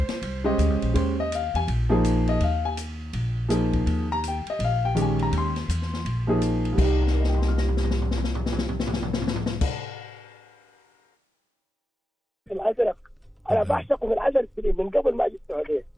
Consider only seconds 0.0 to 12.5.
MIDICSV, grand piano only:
0, 0, Header, 1, 2, 480
1, 0, Start_track
1, 0, Tempo, 363416
1, 1255, Time_signature, 4, 2, 24, 8
1, 16456, End_track
2, 0, Start_track
2, 0, Title_t, "Grand piano"
2, 0, Program_c, 0, 0
2, 584, Note_on_c, 0, 56, 74
2, 590, Note_on_c, 0, 61, 62
2, 591, Note_on_c, 0, 67, 69
2, 601, Note_on_c, 0, 72, 67
2, 604, Note_on_c, 0, 75, 85
2, 1213, Note_off_c, 0, 56, 0
2, 1215, Note_off_c, 0, 61, 0
2, 1216, Note_off_c, 0, 67, 0
2, 1221, Note_off_c, 0, 72, 0
2, 1223, Note_off_c, 0, 75, 0
2, 1239, Note_on_c, 0, 56, 54
2, 1244, Note_on_c, 0, 61, 53
2, 1252, Note_on_c, 0, 67, 47
2, 1262, Note_on_c, 0, 72, 61
2, 1522, Note_off_c, 0, 56, 0
2, 1524, Note_off_c, 0, 61, 0
2, 1528, Note_off_c, 0, 67, 0
2, 1533, Note_off_c, 0, 72, 0
2, 1585, Note_on_c, 0, 75, 84
2, 1743, Note_off_c, 0, 75, 0
2, 1782, Note_on_c, 0, 77, 69
2, 2056, Note_off_c, 0, 77, 0
2, 2059, Note_on_c, 0, 80, 100
2, 2221, Note_off_c, 0, 80, 0
2, 2501, Note_on_c, 0, 53, 81
2, 2510, Note_on_c, 0, 58, 62
2, 2512, Note_on_c, 0, 63, 66
2, 2527, Note_on_c, 0, 68, 80
2, 3024, Note_on_c, 0, 75, 84
2, 3133, Note_off_c, 0, 53, 0
2, 3138, Note_off_c, 0, 58, 0
2, 3139, Note_off_c, 0, 63, 0
2, 3146, Note_off_c, 0, 68, 0
2, 3184, Note_off_c, 0, 75, 0
2, 3218, Note_on_c, 0, 77, 64
2, 3495, Note_off_c, 0, 77, 0
2, 3504, Note_on_c, 0, 80, 84
2, 3603, Note_off_c, 0, 80, 0
2, 4602, Note_on_c, 0, 53, 60
2, 4610, Note_on_c, 0, 58, 56
2, 4621, Note_on_c, 0, 63, 55
2, 4628, Note_on_c, 0, 68, 68
2, 5337, Note_off_c, 0, 53, 0
2, 5341, Note_off_c, 0, 58, 0
2, 5347, Note_off_c, 0, 63, 0
2, 5351, Note_off_c, 0, 68, 0
2, 5443, Note_on_c, 0, 82, 91
2, 5597, Note_off_c, 0, 82, 0
2, 5652, Note_on_c, 0, 79, 76
2, 5915, Note_off_c, 0, 79, 0
2, 5942, Note_on_c, 0, 75, 81
2, 6087, Note_off_c, 0, 75, 0
2, 6133, Note_on_c, 0, 77, 76
2, 6396, Note_off_c, 0, 77, 0
2, 6406, Note_on_c, 0, 79, 82
2, 6535, Note_on_c, 0, 51, 56
2, 6547, Note_on_c, 0, 56, 55
2, 6552, Note_on_c, 0, 61, 53
2, 6559, Note_off_c, 0, 79, 0
2, 6561, Note_on_c, 0, 67, 73
2, 6626, Note_on_c, 0, 80, 69
2, 6883, Note_off_c, 0, 80, 0
2, 6902, Note_on_c, 0, 82, 75
2, 7047, Note_off_c, 0, 82, 0
2, 7102, Note_on_c, 0, 84, 84
2, 7265, Note_off_c, 0, 51, 0
2, 7271, Note_off_c, 0, 56, 0
2, 7274, Note_off_c, 0, 61, 0
2, 7278, Note_off_c, 0, 67, 0
2, 8283, Note_on_c, 0, 53, 61
2, 8293, Note_on_c, 0, 58, 56
2, 8301, Note_on_c, 0, 63, 65
2, 8313, Note_on_c, 0, 68, 74
2, 8452, Note_off_c, 0, 84, 0
2, 8879, Note_on_c, 0, 36, 60
2, 8908, Note_off_c, 0, 53, 0
2, 8913, Note_off_c, 0, 58, 0
2, 8917, Note_off_c, 0, 63, 0
2, 8918, Note_on_c, 0, 48, 57
2, 8923, Note_off_c, 0, 68, 0
2, 8959, Note_on_c, 0, 55, 53
2, 8995, Note_on_c, 0, 63, 54
2, 9036, Note_on_c, 0, 67, 65
2, 9420, Note_on_c, 0, 70, 39
2, 9517, Note_on_c, 0, 75, 41
2, 9623, Note_on_c, 0, 79, 40
2, 9743, Note_on_c, 0, 84, 35
2, 9881, Note_on_c, 0, 89, 36
2, 10018, Note_on_c, 0, 94, 34
2, 12708, Note_off_c, 0, 70, 0
2, 12731, Note_off_c, 0, 36, 0
2, 12751, Note_off_c, 0, 48, 0
2, 12757, Note_off_c, 0, 75, 0
2, 12771, Note_off_c, 0, 55, 0
2, 12789, Note_off_c, 0, 63, 0
2, 12809, Note_off_c, 0, 67, 0
2, 12810, Note_off_c, 0, 79, 0
2, 12870, Note_off_c, 0, 84, 0
2, 12939, Note_off_c, 0, 89, 0
2, 13008, Note_off_c, 0, 94, 0
2, 16456, End_track
0, 0, End_of_file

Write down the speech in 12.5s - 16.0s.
فريق الازرق أنا. بعشقه من عشر سنين من قبل ما أجي السعودية.